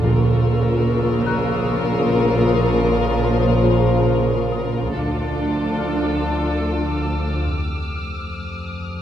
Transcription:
0.03 synth drone A#1, double bass section A#1, timpani A#2, cello section A#2, viola section C#3, french horn section C#3 F3, violin section F4 A#4 C#6 E6
0.85 violin section D#6
1.26 celesta A#5 F#6
4.52 celesta D#6
4.95 synth drone D2, cello section D2, double bass section D2, french horn section F3 D4, viola section D4, violin section F4 A4 D6
5.78 violin section E6, celesta F6
6.62 violin section F6
7.46 timpani F2, synth drone F2
8.61 violin section D#6

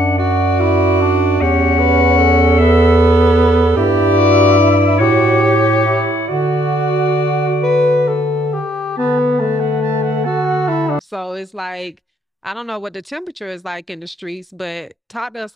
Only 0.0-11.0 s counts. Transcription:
Already playing: bass clarinet F#2, tenor saxophone D4, clarinet F#5
0.18 tenor saxophone F#4, alto saxophone F#4, clarinet D5
0.59 tenor saxophone E4
1.01 tenor saxophone D4
1.40 bass clarinet E2, tenor saxophone C#4, alto saxophone G4, clarinet F#5
1.80 alto saxophone B4
2.18 alto saxophone A4
2.58 tenor saxophone B3, clarinet E5
3.76 bass clarinet G2, tenor saxophone E4, alto saxophone G4, clarinet D5
4.18 alto saxophone F#4
4.59 alto saxophone E4
4.98 bass clarinet A2, alto saxophone F#4, tenor saxophone G4, clarinet C#5
5.43 alto saxophone G4
5.86 alto saxophone E4
6.28 bass clarinet D3, tenor saxophone F#4, alto saxophone F#4, clarinet D5
7.63 tenor saxophone B4
8.07 tenor saxophone A4
8.53 tenor saxophone G4
8.97 bass clarinet D3, tenor saxophone B3, clarinet B4, alto saxophone A5
9.19 alto saxophone F#5
9.39 tenor saxophone A3, alto saxophone A5
9.60 alto saxophone F#5
9.82 alto saxophone A5
10.03 alto saxophone F#5
10.24 tenor saxophone F#4, clarinet A4, alto saxophone A5
10.45 alto saxophone F#5
10.66 tenor saxophone E4, alto saxophone A5
10.87 tenor saxophone D4, alto saxophone F#5

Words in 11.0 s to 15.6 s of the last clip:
So it's like, I don't know what the temperature is like in the streets, but talk to us